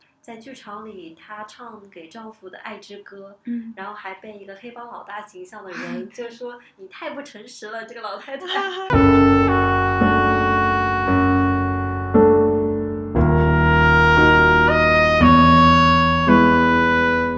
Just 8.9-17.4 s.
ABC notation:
X:1
M:4/4
L:1/8
Q:1/4=57
K:Dmix
V:1 name="Trumpet"
A F6 z | [K:Elyd] A3 d c2 B2 |]
V:2 name="Grand piano"
[F,,,F,,]2 [A,DA]2 F,,2 [A,DA]2 | [K:Elyd] [D,,,D,,]2 [A,DF]2 E,,2 [G,B,E]2 |]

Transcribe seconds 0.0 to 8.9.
在剧场里，她唱给丈夫的《爱之歌》，嗯然后还被一个黑帮老大形象的 人就说你太不诚实了，这个老太太，